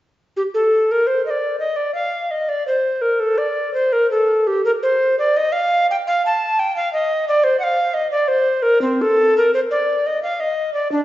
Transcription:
recorder
0.37 G4
0.54 A4
0.91 A#4
1.07 C5
1.26 D#5
1.30 D5
1.59 D#5
1.76 D5
1.95 F5
2.31 D#5
2.49 D5
2.68 C5
3.02 A#4
3.20 A4
3.38 D5
3.74 C5
3.93 A#4
4.11 A4
4.47 G4
4.65 A#4
4.83 C5
5.19 D5
5.37 D#5
5.52 F5
5.91 G5
6.07 F5
6.26 A5
6.59 G5
6.76 F5
6.93 D#5
7.28 D5
7.44 C5
7.60 F5 F#5
7.94 D#5
8.11 D5
8.28 C5
8.62 A#4
8.82 C4
9.02 A4
9.38 A#4
9.54 C5
9.71 D5
10.06 D#5
10.23 F5
10.40 D#5
10.74 D5
10.92 D4

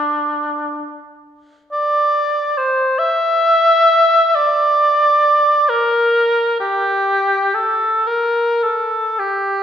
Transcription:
cor anglais
Already playing: D4
1.72 D5
2.58 C5
2.99 E5
4.35 D5
5.69 A#4
6.60 G4
7.55 A4
8.07 A#4
8.63 A4
9.19 G4

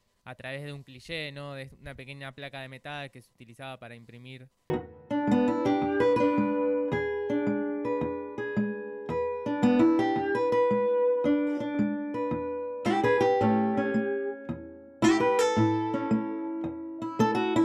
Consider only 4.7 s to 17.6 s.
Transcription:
steel-string acoustic guitar
4.73 E2
5.11 D4
5.27 G#3
5.31 B3
5.48 E4
5.65 D4 G4
5.82 E2
6.00 B4
6.16 D4 B4
6.38 G#3
6.92 E2 G#4
7.30 D4
7.47 G#3
7.85 B4
8.01 E2
8.38 G#4
8.57 G#3
9.09 E2 B4
9.46 D4
9.62 G#3 B3
9.79 E4
9.99 G4
10.16 E2
10.35 B4
10.52 B4
10.71 G#3
11.24 E2 D4
11.60 D4
11.79 G#3
12.14 B4
12.31 E2
12.85 G#3 E4 G4
13.03 G#4 B4
13.21 G4
13.41 A2 A3 C#4
13.77 C#4
13.94 A3
14.49 E2
15.02 A3 E4 G4
15.20 G4 B4
15.39 A4
15.56 A2 E4
15.94 C#4
16.11 A3
16.64 E2
17.02 E4
17.19 A3 A4
17.35 F#4
17.56 E4

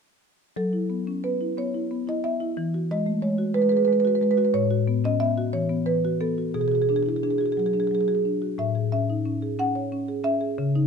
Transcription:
marimba
0.56 F#3 A4
0.73 E4
0.90 B3
1.07 C#4
1.24 B3 B4
1.41 E4
1.58 B3 C#5
1.74 E4
1.91 B3
2.07 E4 D#5
2.24 B3 E5
2.40 E4
2.57 E3
2.74 F#4
2.91 G#3 D#5
3.06 A3
3.22 G#3 C#5
3.38 F#4
3.54 G#3 B4
3.62 B4
3.69 G#4 B4
3.77 B4
3.85 G#3 B4
3.93 B4
4.00 B4
4.05 F#4 B4
4.15 B4
4.21 G#3 B4
4.31 B4
4.38 F#4 B4
4.45 B4
4.54 A2 C#5
4.70 F#4
4.88 B3
5.04 C#4 D#5
5.20 B3 E5
5.38 F#4
5.53 E3 C#5
5.69 B3
5.86 E3 B4
6.05 F#4
6.21 B3 A4
6.38 F#4
6.54 B2 G#4
6.61 G#4
6.68 F#4 G#4
6.75 G#4
6.82 G#4
6.89 D4 G#4
6.96 G#4
7.03 E4 G#4
7.09 G#4
7.16 G#4
7.23 D4 G#4
7.31 G#4
7.38 F#4 G#4
7.46 G#4
7.52 G#4
7.57 F#3 G#4
7.66 G#4
7.73 D4 G#4
7.80 G#4
7.87 G#4
7.91 F#3 G#4
8.01 G#4
8.08 F#4 G#4
8.15 G#4
8.25 D4
8.42 F#4
8.58 A2 E5
8.75 G#4
8.92 C#4 E5
9.10 D#4
9.25 C#4
9.42 G#4
9.59 C#4 F#5
9.75 C#5
9.92 C#4
10.08 G#4
10.24 C#4 E5
10.41 G#4
10.58 C#3
10.75 D#4

